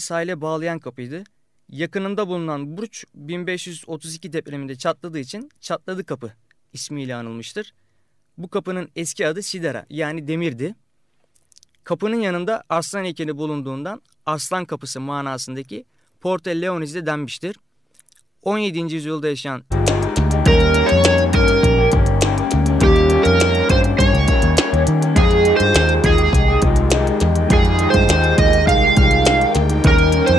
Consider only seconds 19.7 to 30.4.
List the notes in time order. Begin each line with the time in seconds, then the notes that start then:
Already playing: G1 F3 G#3 D#4 F4 G4 G#4
19.72 closed hi-hat
19.87 F3 G#3 D#4 G4, snare, closed hi-hat
20.01 G#3 D#4 G4, closed hi-hat
20.16 D2, snare, closed hi-hat
20.30 G#3 D#4 G4, closed hi-hat
20.44 D#2 D#3 F#3 A#3 C#4 D#4 G4 A#4, kick, closed hi-hat
20.49 G3 A#4
20.60 closed hi-hat
20.74 D#3 A#3 C#4, closed hi-hat
20.79 G4
20.86 C#5, closed hi-hat
20.92 F2
21.04 D#3 A#3 C#4 G4, snare, closed hi-hat
21.18 closed hi-hat
21.33 G2 D#3 A#3 C#4 G4 A#4, kick, closed hi-hat
21.47 A#3 C#4 G4, closed hi-hat
21.63 A#1, kick, closed hi-hat
21.78 A#3 C#4 G4
21.91 G1 D#3 A#3 C#4 G4, kick, closed hi-hat
22.06 closed hi-hat
22.21 D#3 A#3 C#4 G4, snare, closed hi-hat
22.36 A#3 C#4 G4, closed hi-hat
22.51 D2, snare, closed hi-hat
22.66 A#3 C#4 G4, closed hi-hat
22.79 D#2 D#3 G3 A#3 C#4 D#4 G4, kick, closed hi-hat
22.83 F4 G4
22.96 closed hi-hat
23.10 D#3 A#3 C#4 G4, closed hi-hat
23.23 F2 A#4, closed hi-hat
23.39 D#3 A#3 C#4 G4, snare, closed hi-hat
23.55 closed hi-hat
23.69 G2 D#3 A#3 C#4 G4 C5, kick, closed hi-hat
23.84 C#4 G4, closed hi-hat
23.89 A#3
23.98 G2 C#5, kick, closed hi-hat
24.13 C#2 A#3 C#4 G4, closed hi-hat
24.28 D#3 A#3 C#4, kick, closed hi-hat
24.33 G4
24.42 D#2, closed hi-hat
24.57 D#3 A#3 C#4 G4, snare, closed hi-hat
24.73 D#2 A#3 C#4 G4, closed hi-hat
24.87 D#3, closed hi-hat
25.01 A#3 C#4 G4, closed hi-hat
25.14 F2 D#3 F3 G#3 D#4 F4 G#4 G5, kick, closed hi-hat
25.18 D#4 G4 G#4
25.31 closed hi-hat
25.45 F3 G#3 D#4 G4, closed hi-hat
25.56 G2 C5, closed hi-hat
25.75 D#2 F3 G#3 D#4 G4, snare, closed hi-hat
25.89 closed hi-hat
26.03 D#2 F3 G#3 D#4 G4 G#4, kick, closed hi-hat
26.18 G#3 D#4 G4, closed hi-hat
26.33 C2, kick, closed hi-hat
26.48 G#3 D#4 G4
26.62 C2 F3 G#3, kick, closed hi-hat
26.66 D#4 G4
26.76 closed hi-hat
26.90 F3 G#3 D#4 G4, snare, closed hi-hat
27.06 G#3 D#4 G4, closed hi-hat
27.20 E2, snare, closed hi-hat
27.35 D#4 G4, closed hi-hat
27.40 G#3
27.47 F2 F3 G#3 D#4 F4, kick, closed hi-hat
27.51 G#3 D#4 G4 G#4
27.65 closed hi-hat
27.79 F3 G#3 D#4 G4, closed hi-hat
27.90 C5, closed hi-hat
27.94 G2, kick
28.08 D#2 F3 G#3 D#4 G4, snare, closed hi-hat
28.24 closed hi-hat
28.38 D#2 F3 G#3 D#4 D#5, kick, closed hi-hat
28.43 G4
28.52 G#3 D#4 G4, closed hi-hat
28.67 C2 F5, kick, closed hi-hat
28.82 G#3 D#4 G4
28.97 C2 F3 G#3 D#4, kick, closed hi-hat
29.01 G4
29.11 closed hi-hat
29.25 F3 G#3 D#4, snare, closed hi-hat
29.30 G4
29.41 G#3 D#4 G4, closed hi-hat
29.55 D2, snare, closed hi-hat
29.70 G#3 D#4 G4, closed hi-hat
29.82 D#2 D#3 G3 A#3 C#4 D#4 G4, kick, closed hi-hat
29.87 A#4
29.99 closed hi-hat
30.12 D#3 A#3 C#4, closed hi-hat
30.17 G4
30.26 F2 C5, closed hi-hat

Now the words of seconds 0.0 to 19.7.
sahile bağlayan kapıydı. Yakınında bulunan Burç 1532 depreminde çatladığı için Çatladı Kapı ismiyle anılmıştır. Bu kapının eski adı Sidera yani demirdi. Kapının yanında aslan heykeli bulunduğundan aslan kapısı manasındaki Porte Leonis'de denmiştir. 17. yüzyılda yaşayan